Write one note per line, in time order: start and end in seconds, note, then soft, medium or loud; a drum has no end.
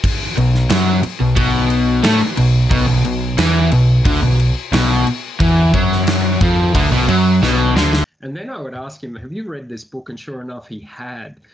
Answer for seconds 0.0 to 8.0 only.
0.04 kick medium
0.04 crash medium
0.37 0.69 B1 medium
0.37 0.64 B2 medium
0.37 crash medium
0.55 snare soft
0.69 1.02 F#2 loud
0.69 1.03 F#3 loud
0.69 snare loud
0.69 crash medium
1.03 muted overdriven electric guitar stroke medium
1.03 muted picked electric bass stroke soft
1.03 crash medium
1.20 1.36 B1 medium
1.20 1.35 B2 medium
1.36 2.00 B1 medium
1.36 2.03 B2 loud
1.36 kick loud
1.36 crash medium
1.70 crash medium
2.03 2.20 A2 loud
2.03 2.20 A3 loud
2.03 snare loud
2.03 crash medium
2.21 muted overdriven electric guitar stroke medium
2.21 muted picked electric bass stroke soft
2.37 2.70 B1 medium
2.37 2.65 B2 medium
2.37 crash medium
2.71 2.87 B1 medium
2.71 2.87 B2 loud
2.71 kick loud
2.71 crash medium
2.88 3.04 B1 medium
2.88 3.04 B2 medium
3.05 3.36 B1 medium
3.05 3.32 B2 medium
3.05 crash medium
3.38 3.70 E2 loud
3.38 3.71 E3 loud
3.38 snare loud
3.38 crash medium
3.72 4.03 B1 medium
3.72 3.99 B2 medium
3.72 crash medium
4.05 4.21 D2 loud
4.05 4.22 D3 loud
4.05 kick loud
4.05 crash medium
4.22 4.53 B1 medium
4.22 4.49 B2 medium
4.39 crash medium
4.72 5.04 B1 loud
4.72 5.06 B2 loud
4.72 snare loud
4.72 crash medium
5.07 crash medium
5.40 5.71 E2 medium
5.40 5.73 E3 loud
5.40 kick loud
5.40 crash medium
5.74 6.37 F#2 medium
5.74 6.40 F#3 loud
5.74 kick medium
5.74 crash medium
5.92 snare soft
6.07 snare loud
6.07 crash medium
6.41 6.72 F2 medium
6.41 6.74 F3 loud
6.41 kick loud
6.41 crash medium
6.74 6.90 D2 loud
6.74 6.90 D3 loud
6.74 kick loud
6.74 crash medium
6.91 7.07 B1 loud
6.91 7.07 B2 loud
7.08 7.39 F#2 loud
7.08 7.41 F#3 loud
7.08 crash medium
7.42 7.73 B1 loud
7.42 7.75 B2 loud
7.42 snare medium
7.76 8.04 D2 medium
7.76 8.04 D3 loud
7.76 snare loud
7.93 snare medium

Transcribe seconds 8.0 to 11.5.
And then I would ask him, Have you read this book? And sure enough, he had.